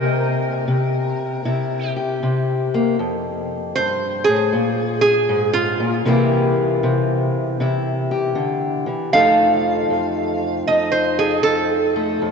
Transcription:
0.00 0.66 C3 medium
0.00 1.93 A#4 medium
0.68 1.44 C3 medium
1.45 2.21 C3 medium
1.45 2.95 E4 medium
1.96 2.96 G4 medium
2.23 2.96 C3 medium
2.74 2.96 A#3 medium
2.99 3.76 F2 medium
3.76 4.27 G2 medium
3.76 4.25 C5 medium
4.24 4.53 A2 medium
4.24 5.00 G#4 medium
4.53 5.79 A#2 medium
5.01 5.52 G#4 medium
5.29 5.80 G#2 medium
5.53 5.95 F4 medium
5.80 6.05 A#2 medium
6.05 6.82 C3 medium
6.05 8.85 E3 medium
6.05 9.10 A#3 medium
6.05 7.60 E4 medium
6.05 8.10 G4 medium
6.83 7.59 C3 medium
7.60 8.35 C3 medium
7.60 9.11 E4 medium
8.11 9.10 G4 medium
8.35 8.87 D3 medium
8.86 9.12 E3 medium
9.13 9.90 F2 medium
9.13 12.31 F3 medium
9.13 11.95 A3 medium
9.13 10.68 D#4 medium
9.13 11.18 A4 medium
9.13 10.62 F5 loud
9.90 10.67 F2 medium
10.67 11.45 F2 medium
10.67 12.25 D#4 medium
10.67 10.92 D#5 medium
10.92 11.17 C5 medium
11.19 11.43 G#4 medium
11.19 12.31 A4 medium
11.43 12.21 F2 medium
11.43 12.31 A4 medium
11.96 12.31 A3 medium
12.22 12.31 F2 medium

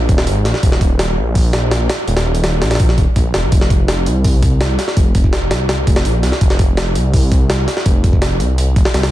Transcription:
0.09 0.28 D#1 loud
0.09 kick loud
0.09 open hi-hat medium
0.18 snare loud
0.27 0.47 G#1 medium
0.27 open hi-hat medium
0.45 0.53 A#1 medium
0.45 snare soft
0.45 open hi-hat medium
0.54 snare soft
0.63 1.19 D#1 loud
0.63 kick loud
0.63 open hi-hat medium
0.72 snare medium
0.81 kick medium
0.81 open hi-hat medium
0.99 snare loud
0.99 open hi-hat medium
1.17 1.88 A#1 medium
1.35 kick loud
1.35 open hi-hat medium
1.53 snare loud
1.53 open hi-hat medium
1.71 snare loud
1.71 open hi-hat medium
1.89 snare loud
1.89 open hi-hat medium
2.08 2.63 D#1 loud
2.08 open hi-hat medium
2.17 snare loud
2.17 open hi-hat medium
2.35 open hi-hat medium
2.44 snare loud
2.44 open hi-hat medium
2.62 2.97 A#1 medium
2.62 snare loud
2.62 open hi-hat medium
2.71 snare medium
2.71 open hi-hat medium
2.75 snare medium
2.75 open hi-hat medium
2.80 kick loud
2.80 open hi-hat medium
2.89 snare soft
2.98 3.06 D#1 loud
2.98 kick medium
2.98 open hi-hat medium
3.16 3.36 A#1 loud
3.16 kick medium
3.16 open hi-hat medium
3.34 3.45 D#1 loud
3.34 snare loud
3.34 open hi-hat medium
3.43 3.51 A#1 loud
3.52 4.08 F1 loud
3.52 kick loud
3.52 open hi-hat medium
3.61 snare medium
3.70 kick medium
3.70 open hi-hat medium
3.88 snare loud
3.88 open hi-hat medium
4.06 4.77 C2 medium
4.06 open hi-hat medium
4.24 kick loud
4.24 open hi-hat medium
4.43 kick loud
4.43 open hi-hat medium
4.61 snare loud
4.61 open hi-hat medium
4.79 snare soft
4.79 open hi-hat medium
4.88 snare soft
4.97 5.53 F1 loud
4.97 kick loud
4.97 open hi-hat medium
5.15 kick medium
5.15 open hi-hat medium
5.24 kick medium
5.33 snare loud
5.33 open hi-hat medium
5.51 5.86 C2 medium
5.51 snare loud
5.51 open hi-hat medium
5.69 snare loud
5.69 open hi-hat medium
5.87 6.07 F1 loud
5.87 kick loud
5.87 open hi-hat medium
5.96 snare loud
6.05 6.25 A#1 medium
6.05 open hi-hat medium
6.23 6.32 C2 medium
6.23 snare soft
6.23 open hi-hat medium
6.32 snare soft
6.41 6.97 F1 loud
6.41 kick loud
6.41 open hi-hat medium
6.50 snare medium
6.59 kick medium
6.59 open hi-hat medium
6.77 snare loud
6.77 open hi-hat medium
6.95 7.66 C2 medium
6.95 open hi-hat medium
7.13 kick loud
7.13 open hi-hat medium
7.32 kick medium
7.32 open hi-hat medium
7.50 snare loud
7.50 open hi-hat medium
7.68 snare soft
7.68 open hi-hat medium
7.77 snare soft
7.86 8.42 F1 loud
7.86 kick loud
7.86 open hi-hat medium
8.04 kick loud
8.04 open hi-hat medium
8.13 kick medium
8.22 snare loud
8.22 open hi-hat medium
8.40 8.75 C2 medium
8.40 open hi-hat medium
8.58 open hi-hat medium
8.76 8.84 F1 loud
8.76 kick loud
8.76 open hi-hat medium
8.85 snare loud
8.94 9.11 C2 medium
8.94 snare loud
8.94 open hi-hat medium
9.03 snare loud
9.03 open hi-hat medium

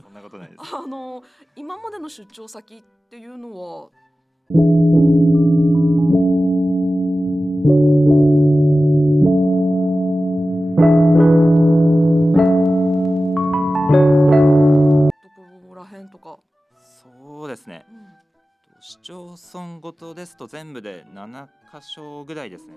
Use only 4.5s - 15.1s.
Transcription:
4.54 4.88 E3 medium
4.54 4.88 D4 medium
4.54 4.89 G#4 medium
4.59 4.90 E5 medium
4.93 5.79 E3 medium
4.93 5.80 D4 medium
4.93 5.81 G#4 medium
4.98 5.82 C#4 medium
5.35 5.71 D6 medium
5.75 5.96 B5 medium
5.98 6.34 G#5 medium
6.10 7.24 F#3 medium
6.10 7.24 C#4 medium
6.10 7.25 A4 medium
6.15 7.26 E5 medium
7.64 7.99 D3 medium
7.64 8.00 D4 medium
7.64 8.00 F#4 medium
7.69 8.01 C#5 medium
8.06 8.91 D3 medium
8.06 8.92 D4 medium
8.06 8.93 F#4 medium
8.11 8.94 E5 medium
9.21 10.35 F#3 medium
9.21 10.36 C#4 medium
9.21 10.37 A4 medium
9.26 10.38 E5 medium
10.78 11.11 E3 medium
10.78 11.12 D4 medium
10.78 11.13 G#4 medium
10.82 11.14 E5 medium
11.15 12.02 E3 medium
11.15 12.03 D4 medium
11.15 12.04 G#4 medium
11.20 12.04 B4 medium
12.34 13.48 F#3 medium
12.34 13.48 C#4 medium
12.34 13.49 A4 medium
12.39 13.50 E5 medium
13.37 13.51 C#6 medium
13.54 13.75 B5 medium
13.75 14.12 A5 medium
13.89 14.23 D3 medium
13.89 14.24 D4 medium
13.89 14.24 F#4 medium
13.94 14.25 C#5 loud
14.28 15.10 D3 medium
14.28 15.10 D4 medium
14.28 15.10 F#4 medium
14.32 15.10 E5 medium

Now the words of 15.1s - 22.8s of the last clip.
こら辺とか、そうですね。うん 市町村ごとですと全部で7箇所ぐらいですね。